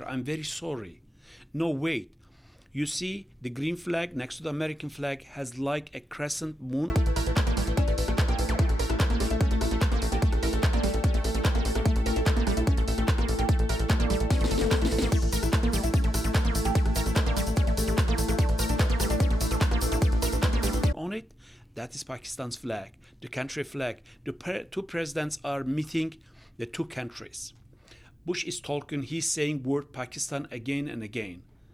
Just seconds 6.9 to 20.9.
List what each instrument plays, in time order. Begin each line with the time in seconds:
Already playing: synth texture A3 E4, ambient pad E4 A4 A5
6.96 oud E3, synth arpeggio sound A3, kick, closed hi-hat
7.06 analog synth bass A1, oud E3, closed hi-hat
7.16 analog synth bass A1, oud E4, synth arpeggio sound A#4, cross-stick, open hi-hat
7.26 analog synth bass A1, oud E3, closed hi-hat
7.37 oud E3, synth arpeggio sound A3, kick, cross-stick, clap, closed hi-hat
7.47 analog synth bass A1, synth arpeggio sound A#3, oud C#4, closed hi-hat
7.57 analog synth bass A1, oud E3, synth arpeggio sound G3, open hi-hat
7.67 analog synth bass A1, oud E3, closed hi-hat
7.77 synth arpeggio sound C#4, oud D4, kick, closed hi-hat
7.88 analog synth bass A1, oud E3, synth arpeggio sound A3, cross-stick, closed hi-hat
7.98 analog synth bass A1, oud E3, open hi-hat
8.08 analog synth bass A1, synth arpeggio sound A3, cross-stick
8.18 oud E3, kick, clap, closed hi-hat
8.28 analog synth bass A#1, synth arpeggio sound A#3, oud G4, cross-stick, closed hi-hat
8.39 analog synth bass A#1, oud E3, open hi-hat
8.49 analog synth bass A#1, oud E3, synth arpeggio sound A3, closed hi-hat, zap
8.59 synth arpeggio sound A3, oud E4, synth texture A4, kick, closed hi-hat
8.69 analog synth bass A1, oud A3, cross-stick, closed hi-hat
8.79 analog synth bass A1, oud A3, synth arpeggio sound A#4, open hi-hat
8.90 analog synth bass A1, oud E4, ambient pad G5, cross-stick, closed hi-hat
9.00 synth arpeggio sound A3, oud A3, kick, clap, closed hi-hat
9.10 analog synth bass A1, oud A3, synth arpeggio sound A#3, cross-stick, closed hi-hat
9.20 analog synth bass A1, synth arpeggio sound G3, oud A3, open hi-hat
9.30 analog synth bass A#1, oud E4, closed hi-hat
9.41 oud A3, synth arpeggio sound C#4, kick, cross-stick, closed hi-hat
9.51 analog synth bass A1, synth arpeggio sound A3, oud A3, closed hi-hat
9.61 analog synth bass A1, oud E4, cross-stick, open hi-hat
9.71 analog synth bass A1, synth arpeggio sound A3, oud A3, closed hi-hat
9.81 oud A3, kick, cross-stick, clap, closed hi-hat
9.92 analog synth bass A1, synth arpeggio sound A#3, closed hi-hat
10.02 analog synth bass A1, oud A3, open hi-hat
10.12 analog synth bass A1, synth arpeggio sound A#3, oud G4, cross-stick, closed hi-hat
10.22 synth arpeggio sound A3, oud A3, kick, closed hi-hat
10.32 analog synth bass A1, oud A3, cross-stick, closed hi-hat
10.43 analog synth bass A1, oud E4, synth arpeggio sound A#4, open hi-hat
10.53 analog synth bass A1, oud A3, wobble bass A3, cross-stick, closed hi-hat
10.63 oud A3, synth arpeggio sound A3, kick, clap, closed hi-hat
10.73 analog synth bass A1, synth arpeggio sound A#3, oud D4, closed hi-hat
10.83 analog synth bass A1, synth arpeggio sound G3, oud A3, cross-stick, open hi-hat
10.94 analog synth bass A1, oud A3, closed hi-hat
11.04 synth arpeggio sound C#4, oud C#4, kick, cross-stick, closed hi-hat
11.14 analog synth bass A1, synth arpeggio sound A3, oud A3, closed hi-hat
11.24 analog synth bass A1, oud A3, cross-stick, open hi-hat
11.35 analog synth bass A1, synth arpeggio sound A3, closed hi-hat
11.45 oud A3, kick, clap, closed hi-hat
11.55 analog synth bass A1, oud A3, synth arpeggio sound A#3, cross-stick, closed hi-hat
11.65 analog synth bass A1, oud A3, open hi-hat
11.75 analog synth bass A1, oud A3, synth arpeggio sound A#3, cross-stick, closed hi-hat
11.86 synth arpeggio sound A3, oud E4, kick, closed hi-hat
11.96 analog synth bass A1, oud A3, cross-stick, closed hi-hat
12.06 analog synth bass A1, oud A3, synth arpeggio sound A#4, open hi-hat
12.16 analog synth bass A1, oud E4, closed hi-hat
12.26 oud A3, synth arpeggio sound A3, kick, cross-stick, clap, closed hi-hat
12.37 analog synth bass A1, oud A3, synth arpeggio sound A#3, closed hi-hat
12.47 analog synth bass A1, synth arpeggio sound G3, oud A3, cross-stick, open hi-hat
12.57 analog synth bass A#1, oud E4, closed hi-hat
12.67 oud A3, synth arpeggio sound C#4, kick, cross-stick, closed hi-hat
12.77 analog synth bass A1, oud A3, synth arpeggio sound A3, closed hi-hat
12.88 analog synth bass A1, oud E4, open hi-hat
12.98 analog synth bass A1, oud A3, synth arpeggio sound A3, cross-stick, closed hi-hat
13.08 oud A3, kick, clap, closed hi-hat
13.18 analog synth bass A1, synth arpeggio sound A#3, cross-stick, closed hi-hat
13.28 analog synth bass A1, oud A3, open hi-hat
13.39 analog synth bass A1, synth arpeggio sound A#3, oud G4, cross-stick, closed hi-hat
13.49 oud A3, synth arpeggio sound A3, kick, closed hi-hat
13.59 analog synth bass A1, oud A3, closed hi-hat
13.69 analog synth bass A1, oud E4, synth arpeggio sound A#4, cross-stick, open hi-hat
13.79 analog synth bass A1, oud A3, closed hi-hat
13.90 oud A3, synth arpeggio sound A3, kick, cross-stick, clap, closed hi-hat
14.00 analog synth bass A1, synth arpeggio sound A#3, oud D4, closed hi-hat
14.10 analog synth bass A1, synth arpeggio sound G3, oud A3, open hi-hat
14.20 analog synth bass A1, oud A3, closed hi-hat
14.30 oud C#4, synth arpeggio sound C#4, kick, snare, closed hi-hat, swell
14.41 analog synth bass A1, oud A3, synth arpeggio sound A3, snare, closed hi-hat
14.51 analog synth bass G1, oud A3, synth arpeggio sound A4, open hi-hat
14.58 analog synth bass G1, synth arpeggio sound A#3, snare, closed hi-hat
14.71 oud A3, synth arpeggio sound A#3, kick, snare, clap, closed hi-hat
14.81 analog synth bass A1, synth arpeggio sound A3, oud E4, snare, closed hi-hat
14.92 analog synth bass A1, oud A3, open hi-hat
14.99 analog synth bass A1, oud A3, synth arpeggio sound A#3, snare, closed hi-hat
15.12 synth arpeggio sound A3, synth texture A3 E4, oud E4, kick, closed hi-hat, crash, ride, shaker
15.22 analog synth bass A1, oud A3, cross-stick, closed hi-hat
15.32 analog synth bass A1, oud A3, synth arpeggio sound A#4, open hi-hat, ride, shaker
15.43 analog synth bass A1, oud E4, ambient pad A5, cross-stick, closed hi-hat, shaker
15.52 synth arpeggio sound A3, oud A3, kick, clap, closed hi-hat, ride, shaker
15.63 analog synth bass A1, oud A3, synth arpeggio sound A#3, cross-stick, closed hi-hat
15.73 analog synth bass A1, synth arpeggio sound G3, oud A3, open hi-hat, ride, shaker
15.84 analog synth bass A#1, oud E4, closed hi-hat, shaker
15.94 oud A3, synth arpeggio sound C#4, kick, cross-stick, closed hi-hat, ride, shaker
16.04 analog synth bass A1, synth arpeggio sound A3, oud A3, closed hi-hat
16.14 analog synth bass A1, oud E4, cross-stick, open hi-hat, ride, shaker
16.24 analog synth bass A1, synth arpeggio sound A3, oud A3, closed hi-hat, shaker
16.35 oud A3, kick, cross-stick, clap, closed hi-hat, ride, shaker
16.45 analog synth bass A1, synth arpeggio sound A#3, closed hi-hat
16.55 analog synth bass A1, oud A3, open hi-hat, ride, shaker
16.65 analog synth bass A1, synth arpeggio sound A#3, oud G4, cross-stick, closed hi-hat, shaker
16.75 synth arpeggio sound A3, oud A3, kick, closed hi-hat, ride, shaker
16.86 analog synth bass A1, oud A3, cross-stick, closed hi-hat
16.95 analog synth bass A1, oud E4, synth arpeggio sound A#4, open hi-hat, ride, shaker
17.06 analog synth bass A1, wobble bass A3, oud A3, cross-stick, closed hi-hat, shaker
17.16 synth arpeggio sound A3, oud A3, kick, clap, closed hi-hat, ride, shaker
17.26 analog synth bass A1, synth arpeggio sound A#3, oud D4, closed hi-hat
17.37 analog synth bass A1, synth arpeggio sound G3, oud A3, cross-stick, open hi-hat, ride, shaker
17.46 analog synth bass A1, oud A3, closed hi-hat, shaker
17.56 synth arpeggio sound C#4, oud C#4, kick, cross-stick, closed hi-hat, ride, shaker
17.67 analog synth bass A1, synth arpeggio sound A3, oud A3, closed hi-hat
17.77 analog synth bass A1, wobble bass G3, oud A3, cross-stick, open hi-hat, ride, shaker
17.88 analog synth bass A1, synth arpeggio sound A3, closed hi-hat, shaker
17.98 oud A3, kick, clap, closed hi-hat, ride, shaker
18.08 analog synth bass A1, oud A3, synth arpeggio sound A#3, cross-stick, closed hi-hat
18.18 analog synth bass A1, oud A3, open hi-hat, ride, shaker
18.28 analog synth bass A1, oud A3, synth arpeggio sound A#3, cross-stick, closed hi-hat, shaker
18.39 synth arpeggio sound A3, oud D4, synth texture D4, kick, closed hi-hat, ride, shaker
18.49 analog synth bass A1, oud E3, cross-stick, closed hi-hat
18.59 analog synth bass A1, oud E3, synth arpeggio sound A#4, open hi-hat, ride, shaker
18.69 analog synth bass A1, oud D4, closed hi-hat, shaker
18.79 oud E3, synth arpeggio sound A3, kick, cross-stick, clap, closed hi-hat, ride, shaker
18.90 analog synth bass A1, oud E3, synth arpeggio sound A#3, closed hi-hat
19.00 analog synth bass A1, oud E3, synth arpeggio sound G3, cross-stick, open hi-hat, ride, shaker
19.10 analog synth bass A#1, oud D4, closed hi-hat, shaker
19.20 oud E3, synth arpeggio sound C#4, kick, cross-stick, closed hi-hat, ride, shaker
19.30 analog synth bass A1, oud E3, synth arpeggio sound A3, closed hi-hat
19.41 analog synth bass A1, oud E4, open hi-hat, ride, shaker
19.51 analog synth bass A1, oud E3, synth arpeggio sound A3, cross-stick, closed hi-hat, shaker
19.61 oud E3, kick, clap, closed hi-hat, ride, shaker
19.71 analog synth bass A1, synth arpeggio sound A#3, cross-stick, closed hi-hat
19.81 analog synth bass A1, oud E3, open hi-hat, ride, shaker
19.92 analog synth bass A1, synth arpeggio sound A#3, oud E4, cross-stick, closed hi-hat, shaker
20.02 oud E3, synth arpeggio sound A3, kick, closed hi-hat, ride, shaker
20.12 analog synth bass A1, oud E3, closed hi-hat
20.22 analog synth bass A1, oud E4, synth arpeggio sound A#4, cross-stick, open hi-hat, ride, shaker
20.32 analog synth bass A1, oud E3, closed hi-hat, shaker
20.43 oud E3, synth arpeggio sound A3, kick, cross-stick, clap, closed hi-hat, ride, shaker
20.53 analog synth bass A1, synth arpeggio sound A#3, oud C#4, closed hi-hat
20.63 analog synth bass A1, oud E3, synth arpeggio sound G3, open hi-hat, ride, shaker
20.73 analog synth bass A1, oud E3, closed hi-hat, shaker
20.83 synth arpeggio sound C#4, oud D4, kick, closed hi-hat, ride, shaker